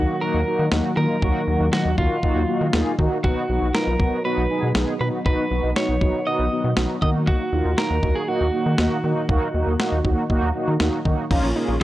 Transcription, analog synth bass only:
0.34 D#2
0.59 D#3
0.72 D#2
0.97 D#3
1.22 D#2
1.47 D#2
1.60 D#2
1.85 D#2
1.98 D#2
2.36 D#2
2.61 D#3
2.74 D#2
2.99 D#3
3.24 B1
3.49 B1
3.62 B1
3.87 B1
4.00 B1
4.37 B1
4.63 B2
4.75 B1
5.00 B2
5.26 B1
5.51 B1
5.64 B1
5.89 B1
6.01 B1
6.39 B1
6.64 B2
6.77 B1
7.02 D#3
7.53 D#2
7.65 D#2
7.90 D#2
8.03 D#2
8.41 D#2
8.66 D#3
8.79 D#2
9.04 D#3
9.29 D#2
9.54 D#2
9.67 D#2
9.92 D#2
10.05 D#2
10.42 D#2
10.68 D#3
10.80 D#2
11.05 D#3
11.31 A#1
11.43 A#1
11.68 A#1

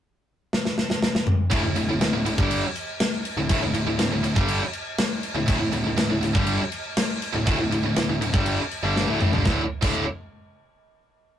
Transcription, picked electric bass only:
1.51 D1
1.62 D1
1.75 D1
1.87 D1
2.00 D1
2.11 D1
2.25 D1
2.38 G1
3.37 D1
3.50 D1
3.61 D1
3.74 D1
3.86 D1
3.99 D1
4.10 D1
4.23 D1
4.36 G1
5.35 D1
5.48 D1
5.60 D1
5.72 D1
5.84 D1
5.98 D1
6.09 D1
6.22 D1
6.34 G1
7.34 D1
7.47 D1
7.59 D1
7.71 D1
7.84 D1
7.95 D1
8.08 D1
8.21 D1
8.33 G1
8.83 G1
9.08 D1
9.20 A1
9.32 G1
9.45 D1
9.82 D1

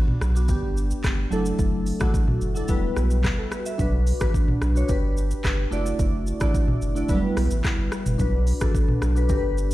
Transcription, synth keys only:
Already playing: B3 D4 F#4
0.35 B3 D4 F#4
0.48 B3 D4 G4
1.30 F#3 A3 D4 E4 A4
1.99 F#3 A3 D4 E4 F#4
2.55 F#3 A3 D4 E4 A4
2.68 G3 B3 E4 F#4 B4
3.38 E4 A4
3.52 F#4 B4
3.66 B4 E5
3.78 D4 F#4 B4
4.20 D4 F#4 B4
4.75 D4 F#4 C#5
4.88 D4 G4 B4
5.71 A3 D4 E4 F#4 D5
6.40 A3 D4 E4 F#4 D5
6.95 A3 D4 E4 F#4 D5
7.08 F#3 B3 E4 F#4 B4
7.14 G3
8.18 D4 F#4 B4
8.60 D4 F#4 A4
9.15 D4 F#4 B4
9.28 D4 G4 A#4
9.37 B4

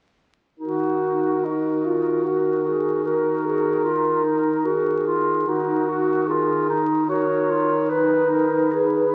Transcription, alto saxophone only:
0.61 F#4
1.45 D#4
1.85 F4
2.26 F#4
2.67 G#4
3.06 A#4
4.67 G#4
5.48 F#4
6.27 G#4
7.09 A#4
7.90 B4

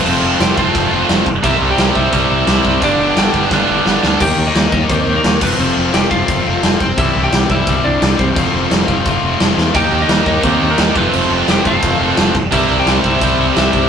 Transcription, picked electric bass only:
0.05 F1
0.22 F1
0.40 F1
0.57 F1
0.75 F1
0.91 F1
1.09 F1
1.26 F1
1.44 C2
1.61 C2
1.78 C2
1.96 C2
2.13 C2
2.30 C2
2.47 C2
2.65 C2
2.82 G1
2.99 G1
3.17 G1
3.34 G1
3.51 G1
3.69 G1
3.86 G1
4.04 D2
4.21 D#2
4.38 D#2
4.55 D#2
4.72 D#2
4.90 D#2
5.07 D#2
5.24 D#2
5.42 F1
5.59 F1
5.77 F1
5.94 F1
6.11 F1
6.28 F1
6.46 F1
6.63 F1
6.80 F1
6.98 C2
7.15 C2
7.32 C2
7.50 C2
7.67 C2
7.85 C2
8.02 C2
8.19 C2
8.36 F1
8.54 F1
8.71 F1
8.88 F1
9.06 F1
9.23 F1
9.41 F1
9.57 E2
9.75 D#2
9.92 D#2
10.09 D#2
10.26 D#2
10.44 D#2
10.61 D#2
10.78 D#2
10.96 F1
11.14 F1
11.31 F1
11.48 F1
11.65 F1
11.83 F1
12.00 F1
12.18 F1
12.35 F1
12.52 C2
12.69 C2
12.86 C2
13.04 C2
13.22 C2
13.39 C2
13.56 C2
13.73 C2

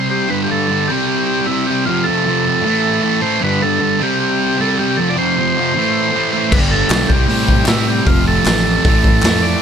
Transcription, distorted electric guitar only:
Already playing: C3 G3 C4
0.28 G2 D3 G3
0.49 G3
0.53 D3
0.68 G2 D3 G3
0.89 C3 G3 C4
1.48 C3 G3
1.52 C4
1.67 C4
1.71 G3
1.86 F2 C3 F3
2.06 F3
2.11 C3
2.25 F2 C3
2.30 F3
2.46 C3 F3
2.62 A2 E3
2.67 A3
3.01 A2 E3 A3
3.21 E3 A3
3.41 G2 D3
3.45 G3
3.61 D3 G3
3.79 G2 D3 G3
4.00 C3 G3 C4
4.58 C3 G3 C4
4.79 G3 C4
4.98 F2 C3 F3
5.17 C3 F3
5.38 F2 C3 F3
5.57 C3 F3
5.75 A2 E3 A3
6.12 A2 E3
6.16 A3
6.33 E3 A3
6.54 G2 D3 G3
6.72 D3 G3
6.93 G2 D3
6.97 G3
7.12 C3 G3 C4
7.67 C3 G3 C4
7.87 G3 C4
8.05 F2 C3
8.09 F3
8.23 C3 F3
8.43 F2 C3 F3
8.63 F3
8.68 C3
8.84 A2 E3 A3
9.22 A2 E3 A3
9.42 A3
9.46 E3

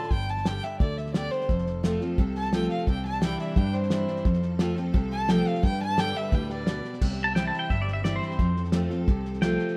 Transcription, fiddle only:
Already playing: A5
0.11 G5
0.30 A5
0.46 G5
0.64 E5
0.80 D5
0.97 E5
1.14 D5
1.31 C5
2.37 A5
2.54 G5
2.71 F5
2.88 G5
3.05 A5
3.23 G5
3.40 E5
3.57 G5
3.73 C5
5.12 A5
5.29 G5
5.48 F5
5.64 G5
5.82 A5
5.99 G5
6.17 E5
6.34 G5
6.52 D5

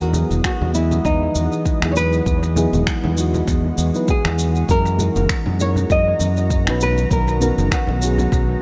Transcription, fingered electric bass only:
Already playing: E2
0.30 E1
0.61 E2
1.05 E2
1.35 E2
1.82 E2
2.26 E2
2.73 E1
3.04 E2
3.48 E2
3.78 E2
4.25 E2
4.69 F#2
5.16 F#1
5.46 F#2
5.90 F#2
6.20 F#2
6.67 B1
7.11 B1
7.58 F#1
7.88 B1
8.32 B1

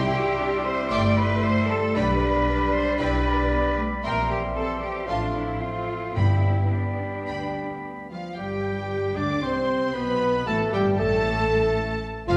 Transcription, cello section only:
Already playing: G4
0.65 C5
0.91 D5
1.17 B4
1.43 C5
1.68 A4
1.94 B4
2.73 C5
2.99 B4
4.04 A#4
4.31 G4
4.56 A4
4.82 G4
5.07 F4
5.33 E4
5.61 F4
6.16 E4
6.72 D4
8.10 F3
8.37 G3
9.16 D4
9.43 C4
9.95 B3
10.47 A3
10.73 G3
10.99 A3
12.28 F3

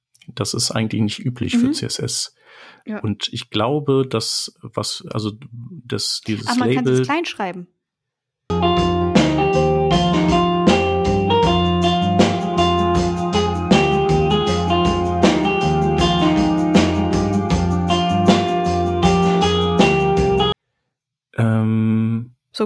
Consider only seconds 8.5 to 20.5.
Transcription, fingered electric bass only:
Already playing: F2
8.77 F2
9.15 D2
9.54 D#2
10.66 F2
11.05 G2
11.43 F2
12.01 G2
12.57 F2
13.33 F2
13.71 D2
14.09 D#2
14.47 F2
14.85 F2
15.24 D2
15.63 D#2
16.76 F2
17.13 G2
17.50 F2
18.10 G2
18.66 F2
19.42 F2
19.80 D2
20.17 C2

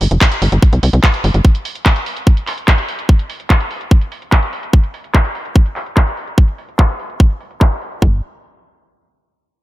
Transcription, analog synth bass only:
0.01 G1
0.11 F1
0.42 G1
0.52 G1
0.73 C2
0.83 C2
0.93 C2
1.24 G1
1.34 G1
8.02 G1

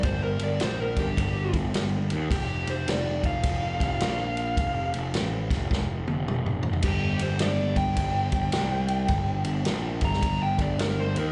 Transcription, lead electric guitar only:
0.04 C5
0.23 A#4
0.43 D5
0.63 C5
0.80 A#4
0.99 G4
2.32 G4
2.70 C5
2.89 D5
3.26 F5
6.85 G4
7.22 C5
7.41 D5
7.77 G5
10.05 A#5
10.43 G5
10.61 D5
10.79 A#4
10.99 C5
11.18 A#4

